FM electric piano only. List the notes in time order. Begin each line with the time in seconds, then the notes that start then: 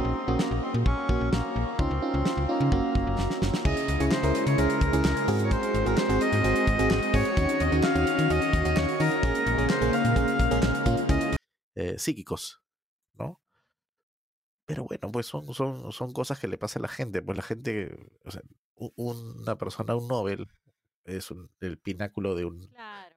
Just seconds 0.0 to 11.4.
Already playing: A#3 C#4 F#4
0.28 A#3 C#4 F#4
1.09 A#3 C#4 F#4
1.79 C#4 D#4 F4
2.02 C#4 D#4 F4
2.49 C#4 D#4 F4
2.72 A#3 C#4 F#4
3.65 C#4 E4 G#4
4.00 C#4 E4 G#4
4.24 C#4 E4 A#4
4.58 C#4 E4 G#4
4.93 C#4 E4 G#4
5.28 C4 F#4 G#4
5.86 C4 F#4 G#4
6.09 C4 F#4 G#4
6.44 C4 F#4 G#4
6.79 C4 F#4 G#4
7.14 C4 F#4 G#4
7.37 C#4 D#4 F#4
7.72 C#4 D#4 F#4
7.95 C#4 D#4 F#4
8.30 C#4 D#4 F#4
8.65 C#4 D#4 F#4
9.00 C#4 D#4 F#4
9.23 A#3 C#4 G#4
9.58 A#3 C#4 G#4
9.81 A#3 C#4 G#4
10.16 A#3 C#4 G#4
10.51 A#3 C#4 G#4
10.86 A#3 C#4 F4
11.09 C#4 E4 G#4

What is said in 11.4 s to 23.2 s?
eh, psíquicos, ¿no? Pero bueno, pues son, son, son cosas que le pasa a la gente. Pues la gente, o sea, u- una persona, un Nobel, es un- el pináculo de un, Claro.